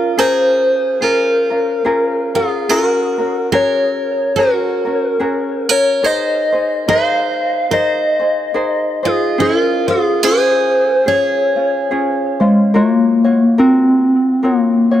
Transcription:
Already playing: C#4 F4 A#4
0.18 C#4 F4 G#4 A#4 C5
1.01 C#4 F4 G#4 A#4
1.50 C#4 F4 A#4
1.85 C#4 F4 G#4 A#4
2.35 C#4 F4 G#4 A#4
2.69 C#4 F#4 G#4 A#4
3.18 C#4 F#4 A#4
3.52 C#4 F#4 G#4 A#4 C#5
4.36 C#4 F#4 G#4 A#4
4.85 C#4 F#4 A#4
5.20 C#4 F#4 G#4 A#4
5.69 C#4 F#4 A#4 C#5
6.03 D#4 G#4 A#4 C5 D#5
6.52 D#4 G#4 C5
6.88 D#4 G#4 A#4 C5 F5
7.71 D#4 G#4 A#4 C5 D#5
8.19 D#4 G#4 C5
8.54 D#4 G#4 A#4 C5
9.03 D#4 F4 G#4 C5
9.38 C#4 E4 F4 G#4 A4 C5
9.58 F4 A#4
9.87 C#4 F4 G#4 C5
10.23 C#4 F4 G#4 C5
11.06 C#4 F4 G#4 C#5
11.56 C#4 F4
11.91 C#4 F4 G#4
12.40 G#3 C#4 F4 C5
12.74 A#3 F4 F#4 A#4 C#5
13.24 F4 F#4 C#5
13.58 C4 F4 F#4 A#4
14.43 A#3 F4 F#4 A#4 C#5
14.91 F4 F#4 C#5

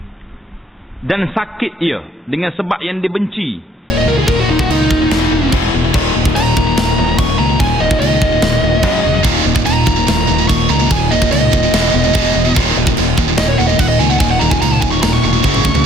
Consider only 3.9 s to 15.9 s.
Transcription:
Already playing: D#1 D#2 A#2 D#3
3.98 D#5
4.06 C#2 D#2 A#2 A#4
4.18 D#2 A#2 G#4
4.28 D#1 D#2 A#2 D#3 A#4, kick, crash
4.39 F#4
4.48 D#1 D#2 A#2 D#4
4.59 D#2 A#2 F#4, kick
4.69 C#2 D#2 A#2 D#4, crash
4.91 D#1 D#2 A#2, kick
5.02 D#2 A#2
5.10 E1 E2 B2, snare, crash
5.14 E3
5.32 E1 E2 B2
5.43 E2 B2
5.52 E1 E2 B2 E3, kick, crash
5.74 E1 E2 B2
5.84 E2 B2
5.93 D#1 D#2 A#2 D#3, kick, crash
6.16 D#1 D#2 A#2
6.25 D#2 A#2, kick
6.36 D#1 D#2 A#2 A#5, crash
6.57 D#1 D#2 A#2, kick
6.67 D#2 A#2
6.77 D#1 D#2 A#2, snare, crash
6.98 D#1 D#2 A#2
7.08 D#2 A#2
7.18 D#1 D#2 A#2 C#6, kick, crash
7.39 C#2 D#2 A#2 A#5
7.49 D#2 A#2
7.59 D#1 D#2 A#2 D#3 G#5, kick, crash
7.80 D#1 D#2 A#2 D#5
7.91 D#2 A#2, kick
8.00 C#2 D#2 A#2 D#5, crash
8.22 D#1 D#2 A#2, kick
8.32 D#2 A#2
8.41 D#1 D#2 A#2, snare, crash
8.62 D#1 D#2 A#2
8.75 D#2 A#2
8.83 F#1 F#2 C#3 F#3, kick, crash
9.04 E1 F#2 C#3
9.14 F#2 C#3
9.23 D#1 D#2 A#2 D#3, kick, crash
9.44 D#1 D#2 A#2
9.54 D#2 A#2, kick
9.66 D#1 D#2 A#2 A#5, crash
9.87 D#1 D#2 A#2, kick
9.97 D#2 A#2
10.08 D#1 D#2 A#2, snare, crash
10.29 D#1 D#2 A#2
10.40 D#2 A#2
10.48 D#1 D#2 A#2 C#6, kick, crash
10.70 C#2 D#2 A#2 A#5
10.81 D#2 A#2
10.91 D#1 D#2 A#2 D#3 G#5, kick, crash
11.11 D#1 D#2 A#2 D#5
11.22 D#2 A#2, kick
11.32 C#2 D#2 A#2 D#5, crash
11.53 D#1 D#2 A#2, kick
11.65 D#2 A#2
11.73 E1 E2 B2 E3, snare, crash
11.93 E1 E2 B2
12.05 E2 B2
12.15 E1 E2 B2 E3, kick, crash
12.35 E1 E2 B2
12.47 E2 B2
12.56 D#1 D#2 A#2 D#3, kick, crash
12.76 D#1 D#2 A#2
12.87 D#2 A#2, kick
12.97 D#1 D#2 A#2, crash
13.17 D#1 D#2 A#2, kick
13.29 D#2 A#2
13.38 D#1 D#2 A#2 D#5, snare, crash
13.48 C#5
13.58 D#1 D#2 A#2 F#5
13.68 D#2 A#2 D#5
13.79 D#1 D#2 A#2 F#5, kick, crash
13.88 D#5
13.99 C#2 D#2 A#2 G#5
14.09 D#2 A#2 F#5
14.19 D#1 D#2 A#2 D#3 G#5, kick, crash
14.30 F#5
14.39 D#1 D#2 A#2 A#5
14.51 D#2 A#2 G#5, kick
14.61 C#2 D#2 A#2 A#5, crash
14.72 A5
14.81 D#1 D#2 A#2 G#5, kick
14.92 D#2 A#2 C#6
15.03 D#1 D#2 A#2 A#5, snare, crash
15.13 C#6
15.23 E1 D#2 A#2 C#6
15.35 D#2 A#2
15.44 F#1 F#2 C#3 F#3, kick, high tom
15.54 mid tom
15.63 D2 C#3, kick
15.68 F#2 C#3
15.75 F#2 C#3, floor tom

